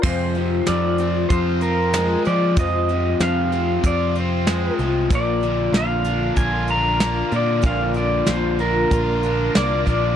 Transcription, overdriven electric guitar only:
X:1
M:4/4
L:1/8
Q:1/4=94
K:Fdor
V:1 name="Overdriven electric guitar" clef=bass
F,, C, F, C F C A, F, | F,, C, F, C F C A, F, | B,, D, D, D F D B, D, | B,, D, D, D F D B, D, |]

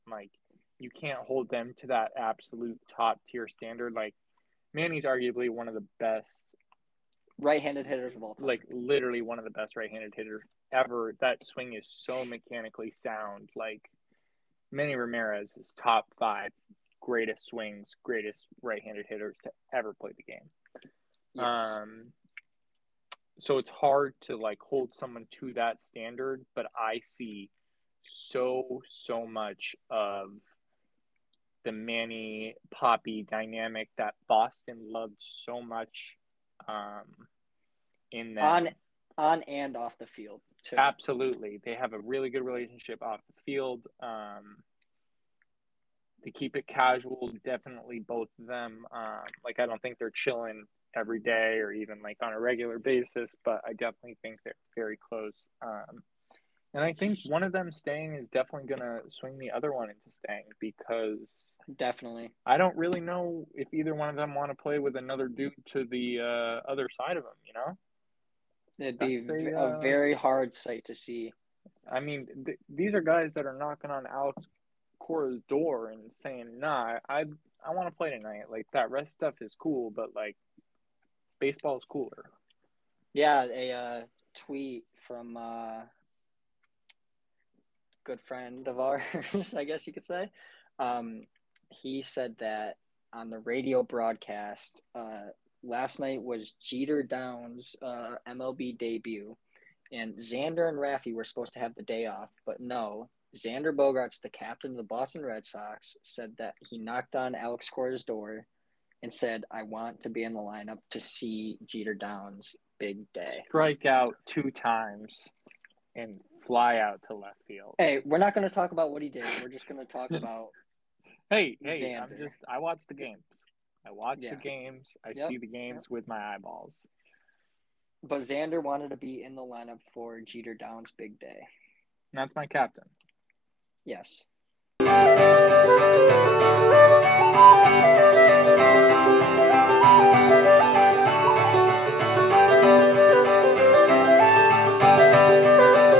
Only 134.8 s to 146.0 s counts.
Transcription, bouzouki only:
X:1
M:4/4
L:1/8
Q:"Swing" 1/4=193
K:G
V:1 name="Bouzouki"
[G,,D,B,G] [D,B,G] [G,,D,B,G] [D,B,G] [G,,D,B,G] [D,B,G] [G,,D,B,G] [D,B,G] | [A,,D,A,F] [D,A,F] [A,,D,A,F] [D,A,F] [A,,D,A,F] [D,A,F] [A,,D,A,F] [D,A,F] | [G,,D,B,G] [D,B,G] [G,,D,B,G] [D,B,G] [G,,D,B,G] [D,B,G] [G,,D,B,G] [D,B,G] | [G,,E,CG] [E,CG] [G,,E,CG] [E,CG] [G,,E,CG] [E,CG] [G,,E,CG] [E,CG] |
[G,,D,B,G] [D,B,G] [G,,D,B,G] [D,B,G] [G,,D,B,G] [D,B,G] [G,,D,B,G] [D,B,G] | [A,,D,A,F] [D,A,F] [A,,D,A,F] [D,A,F] [A,,D,A,F] [D,A,F] [A,,D,A,F] [D,A,F] | [G,,D,B,G] [D,B,G] [G,,D,B,G] [D,B,G] [G,,D,B,G] [D,B,G] [G,,D,B,G] [D,B,G] | [G,,E,CG] [E,CG] [G,,E,CG] [E,CG] [A,,D,A,G] [D,A,G] [A,,D,A,G] [D,A,G] |
[G,,D,B,G] [D,B,G] [G,,D,B,G] [D,B,G] [G,,D,B,G] [D,B,G] [G,,D,B,G] [D,B,G] |]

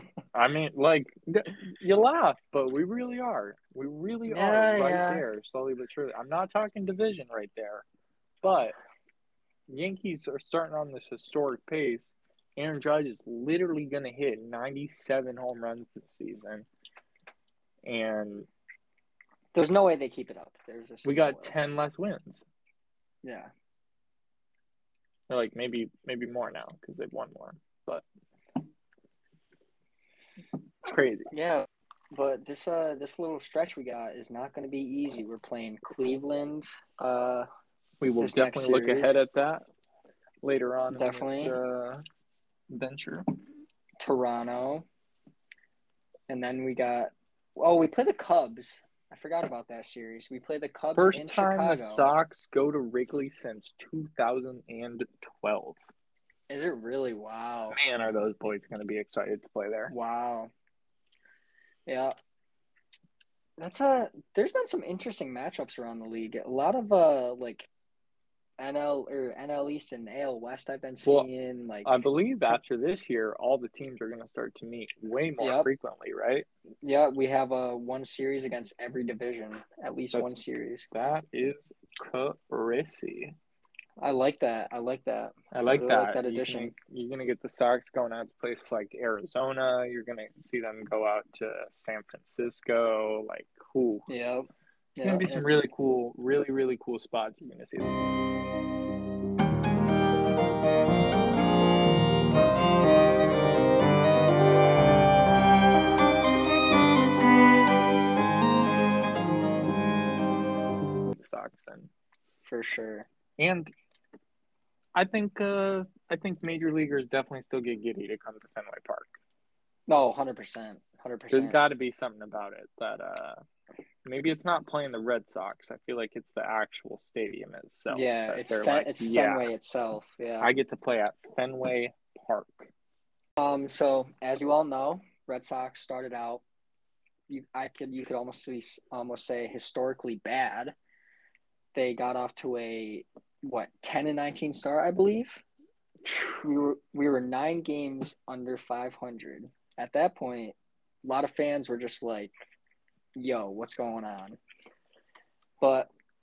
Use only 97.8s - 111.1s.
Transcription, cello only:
X:1
M:3/4
L:1/16
Q:1/4=122
K:Cm
V:1 name="Cello" clef=bass
C8 z4 | [K:Eb] G,2 A,2 G,3 G, F,2 E,2 | F,2 G,2 F,8 | E,2 F,2 E,3 E, D,2 C,2 |
D,2 E,2 D,8 | [K:Cm] G,6 D2 C2 E2 | D2 C2 =B,4 G,4 | A,2 B,2 A,3 A, F,2 E,2 |
A,4 G,6 z2 |]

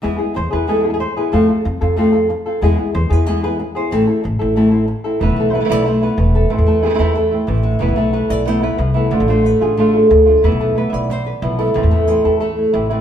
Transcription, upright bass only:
X:1
M:4/4
L:1/16
Q:1/4=185
K:none
V:1 name="Upright bass" clef=bass
E,,2 z2 E,,2 E,,8 z2 | F,,2 z2 F,,2 F,,8 z2 | E,,2 z2 E,,2 E,,8 z2 | A,,,2 z2 A,,,2 A,,,8 z2 |
E,,, B,,,4- B,,, B,,,6 E,,,4 | A,,, E,,4- E,, E,,6 A,,,4 | E,,, B,,,4- B,,, B,,,6 C,,4 | D,, A,,,4- A,,, A,,,6 D,,4 |
E,, B,,,4- B,,, B,,,6 B,,,4 | A,,, E,,4- E,, E,,6 A,,,4 |]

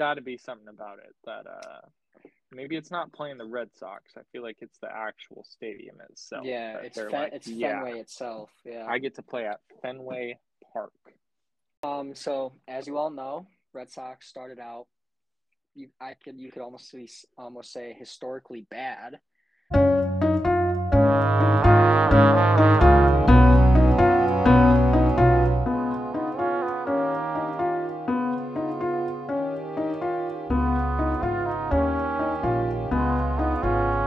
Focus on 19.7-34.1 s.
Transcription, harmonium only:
X:1
M:5/8
L:1/8
Q:1/4=125
K:Dbmix
V:1 name="Harmonium"
z4 z | [E,A,D]4- [E,A,D]- | [E,A,D]4- [E,A,D] | [G,CD]4- [G,CD]- |
[G,CD]4- [G,CD] | [D,CF]4- [D,CF] | [E,D=G]4- [E,DG] | [D,CF]4- [D,CF] |
[E,D=G]4- [E,DG] | [D,CF]4- [D,CF] | [E,D=G]4- [E,DG] | [D,CF]4- [D,CF] |]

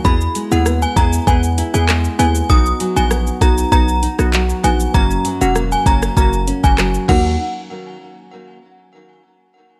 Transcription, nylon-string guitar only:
X:1
M:4/4
L:1/8
Q:1/4=98
K:Fblyd
V:1 name="Nylon-string guitar"
=E ^G, =B, E B, E G, B, | ^D ^F, =B, D B, D F, B, | [G,,D] G, B, D B, D G, [E,G,B,E] | z8 |]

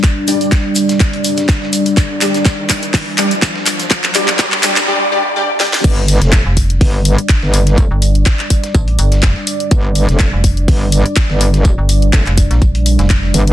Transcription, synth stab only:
X:1
M:4/4
L:1/16
Q:"Swing 16ths" 1/4=124
K:Cmix
V:1 name="Synth stab"
z2 [G,DGd]12- [G,DGd]2 | z2 [G,DGd] z6 z [G,DGd] z4 z | z2 [G,DGd] z3 [G,DGd] z [G,DGd] z [G,DGd] z [G,DGd] z [G,DGd] z | z16 |
z16 | z16 | z16 |]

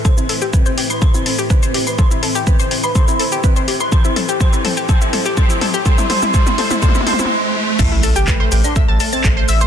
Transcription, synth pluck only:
X:1
M:4/4
L:1/16
Q:1/4=124
K:Am
V:1 name="Synth pluck"
A E A G B c G c' A E A G B c G c' | A E A G B c G c' A E A G B c G c' | A E A G A E A G A E A G A E A G | A E A E A E A E A E A E z4 |
[Aa] [Ee] [Aa] [Gg] [Bb] [cc'] [Gg] c' [ee'] [aa'] [Aa] [aa'] c' [cc'] [ee'] [cc'] |]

